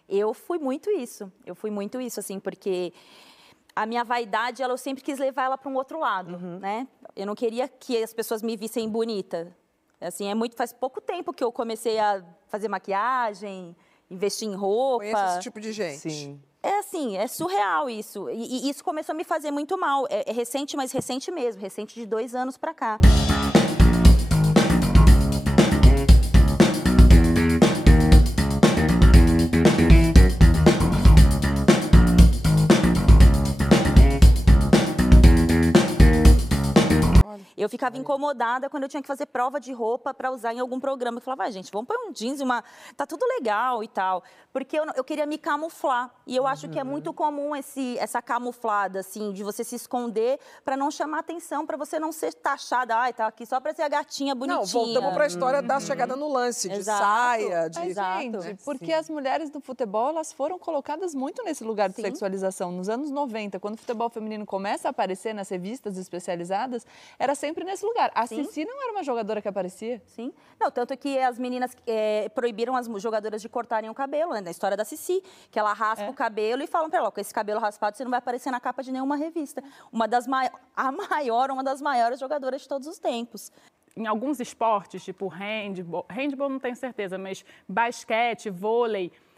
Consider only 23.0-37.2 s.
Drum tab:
CC |x---------------|----------------|----------------|----------------|
HH |-xxx-xxxxxxx-xxx|xxxx-xxxxxxx-xxx|xxxx-xxxxxxx-xxx|xxxx-xoxxxxx-xox|
SD |----o-------o---|----o-------o---|----o-------o---|----o-------o---|
BD |o-----o-o------o|o-----o-o-o----o|o-----o-o------o|o-----o-o-o----o|

CC |----------------|----------------|----------------|
HH |xxxx-xxxxxxx-xxx|xxxx-xxxxxxx-xxx|xxxx-xxxxxxx-xxx|
SD |----o-------o---|----o-------o---|----o-------o---|
BD |o-----o-o------o|o-----o-o-o----o|o-----o-o------o|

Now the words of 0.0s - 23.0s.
Eu fui muito isso. Eu fui muito isso, assim, porque a minha vaidade, ela, eu sempre quis levar ela para um outro lado, uhum. né? Eu não queria que as pessoas me vissem bonita. Assim, é muito faz pouco tempo que eu comecei a fazer maquiagem, investir em roupa. Conheço esse tipo de gente. Sim. É assim, é surreal isso. E, e, isso começou a me fazer muito mal. É, é recente, mas recente mesmo, recente de dois anos para cá.